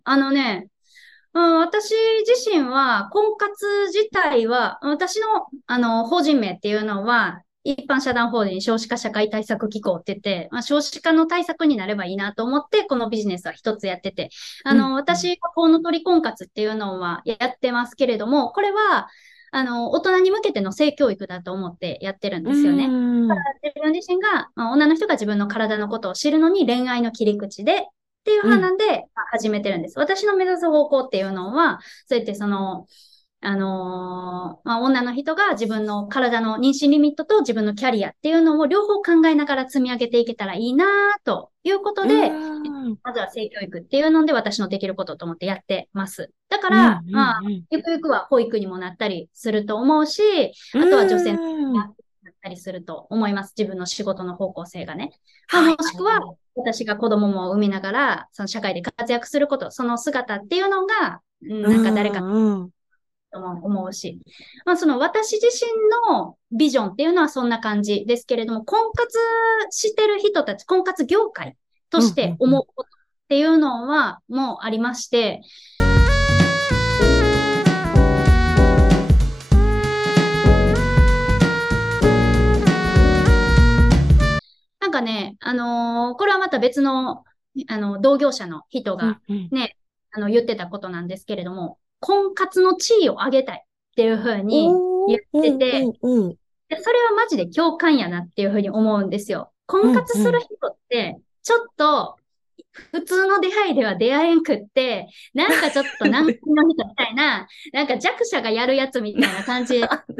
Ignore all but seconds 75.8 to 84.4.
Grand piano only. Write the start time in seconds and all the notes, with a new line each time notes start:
Already playing: F#3 C#4 A#4 F5
76.99 G#3 B3 E4 A#4
77.06 C#4
77.93 G3 C#4 D#4 B4
78.56 G3 C#4 D#4 B4
80.44 F#3 B3 D#4 G#4
82.01 F#3 A#3 D4 G#4
82.94 F#3 A#3 B3 F#4
83.03 D4